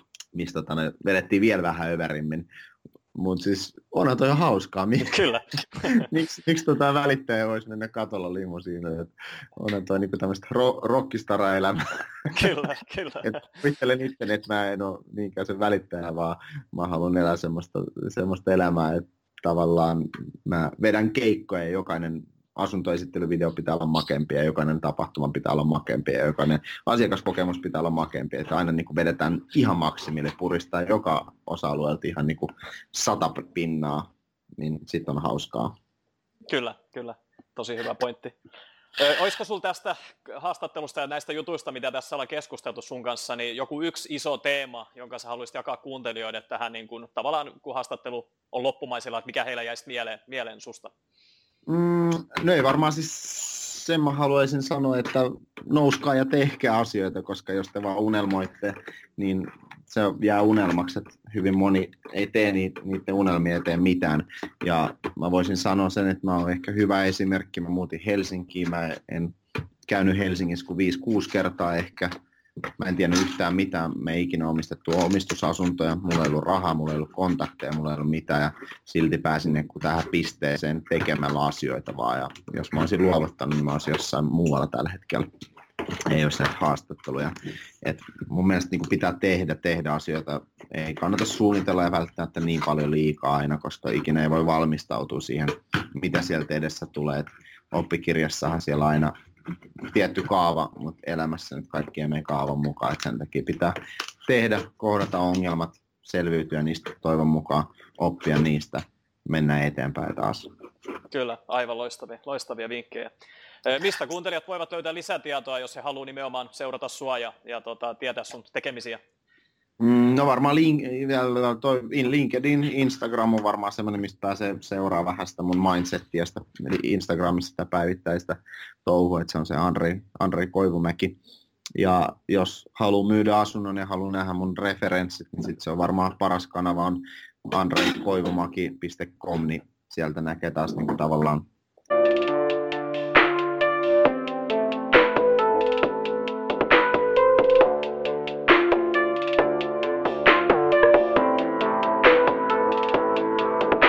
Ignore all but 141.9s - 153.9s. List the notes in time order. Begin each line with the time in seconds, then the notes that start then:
Already playing: D2 D3 F4 D5
142.05 closed hi-hat
142.11 closed hi-hat
142.16 closed hi-hat
142.22 closed hi-hat
142.28 D3, closed hi-hat
142.50 closed hi-hat
142.72 D3, closed hi-hat
142.94 open hi-hat
143.16 F4, snare, clap, closed hi-hat
143.39 closed hi-hat
143.61 D5, closed hi-hat
143.83 open hi-hat
144.05 A1 C4, kick, closed hi-hat
144.28 closed hi-hat
144.50 A3, closed hi-hat
144.72 closed hi-hat
144.94 B4, snare, clap, closed hi-hat
145.16 A1, kick, closed hi-hat
145.39 A4, closed hi-hat
145.50 A2
145.61 closed hi-hat
145.66 closed hi-hat
145.72 closed hi-hat
145.78 closed hi-hat
145.83 A1, kick, closed hi-hat
146.05 closed hi-hat
146.28 closed hi-hat
146.50 A1, closed hi-hat
146.61 A1, kick
146.72 B4, snare, clap, closed hi-hat
146.94 A1, kick, closed hi-hat
147.16 C5, closed hi-hat
147.39 A1, kick, closed hi-hat
147.44 closed hi-hat
147.50 closed hi-hat
147.55 closed hi-hat
147.61 D2 D3, kick, closed hi-hat
147.83 closed hi-hat
148.05 D3, closed hi-hat
148.28 closed hi-hat
148.49 F4, snare, clap, closed hi-hat
148.72 D2, kick, closed hi-hat
148.94 D5, closed hi-hat
149.16 closed hi-hat
149.22 closed hi-hat
149.28 closed hi-hat
149.33 closed hi-hat
149.39 D2 D3, kick, closed hi-hat
149.61 closed hi-hat
149.83 F2 D3, closed hi-hat
150.05 D2, open hi-hat
150.27 F4, snare, clap, closed hi-hat
150.50 D3, kick, closed hi-hat
150.72 D5, closed hi-hat
150.83 cross-stick
150.94 D2, kick, open hi-hat
151.16 A1 A2 C4, kick, closed hi-hat
151.39 E3, closed hi-hat
151.61 C3 A3, closed hi-hat
151.83 A2, closed hi-hat
152.05 A2 B4, snare, clap, closed hi-hat
152.27 A1, kick, closed hi-hat
152.50 A4, closed hi-hat
152.61 A2
152.72 closed hi-hat
152.77 closed hi-hat
152.83 closed hi-hat
152.89 closed hi-hat
152.94 A1 A2, kick, closed hi-hat
153.16 E3, closed hi-hat
153.38 C3, closed hi-hat
153.61 A1 A2, closed hi-hat
153.72 A1, kick
153.83 A2 B4, snare, clap, closed hi-hat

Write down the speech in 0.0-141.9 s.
mistä tota, ne vedettiin vielä vähän överimmin. Mutta siis onhan toi hauskaa. Kyllä. miksi miksi tota välittäjä voisi mennä katolla limusiinoja? Onhan toi niinku tämmöistä ro- rockistara-elämää. kyllä, kyllä. Et kuvittelen itse, että mä en ole niinkään se välittäjä, vaan mä haluan elää semmoista, semmoista elämää, että tavallaan mä vedän keikkoja ja jokainen asuntoesittelyvideo pitää olla makempi ja jokainen tapahtuma pitää olla makempi ja jokainen asiakaskokemus pitää olla makempi. Että aina niin kuin vedetään ihan maksimille, puristaa joka osa-alueelta ihan niin kuin sata pinnaa, niin sitten on hauskaa. Kyllä, kyllä. Tosi hyvä pointti. olisiko sinulla tästä haastattelusta ja näistä jutuista, mitä tässä ollaan keskusteltu sun kanssa, niin joku yksi iso teema, jonka sä haluaisit jakaa kuuntelijoille tähän niin kuin, tavallaan, kun haastattelu on loppumaisella, että mikä heillä jäisi mieleen, mieleen susta? Mm, no ei varmaan siis sen mä haluaisin sanoa, että nouskaa ja tehkää asioita, koska jos te vaan unelmoitte, niin se jää unelmaksi, että hyvin moni ei tee niiden unelmia eteen mitään. Ja mä voisin sanoa sen, että mä oon ehkä hyvä esimerkki. Mä muutin Helsinkiin, mä en käynyt Helsingissä kuin 5-6 kertaa ehkä Mä en tiedä yhtään mitään, me ei ikinä omistettu omistusasuntoja, mulla ei ollut rahaa, mulla ei ollut kontakteja, mulla ei ollut mitään ja silti pääsin niin tähän pisteeseen tekemällä asioita vaan ja jos mä olisin luovuttanut, niin mä olisin jossain muualla tällä hetkellä. Ei ole haastatteluja. Et mun mielestä niin pitää tehdä, tehdä asioita. Ei kannata suunnitella ja välttämättä niin paljon liikaa aina, koska ikinä ei voi valmistautua siihen, mitä sieltä edessä tulee. Et oppikirjassahan siellä aina tietty kaava, mutta elämässä nyt kaikki ei mene kaavan mukaan, että sen takia pitää tehdä, kohdata ongelmat, selviytyä niistä toivon mukaan, oppia niistä, mennä eteenpäin taas. Kyllä, aivan loistavia, loistavia vinkkejä. Mistä kuuntelijat voivat löytää lisätietoa, jos he haluavat nimenomaan seurata sua ja, ja tota, tietää sun tekemisiä? Mm, no varmaan link, toi LinkedIn, Instagram on varmaan semmoinen, mistä pääsee seuraa vähän sitä mun mindsettiä, sitä, eli Instagramissa sitä päivittäistä touhua, että se on se Andrei, Andrei Koivumäki. Ja jos haluaa myydä asunnon ja haluaa nähdä mun referenssit, niin sit se on varmaan paras kanava on andreikoivumaki.com, niin sieltä näkee taas niin kuin tavallaan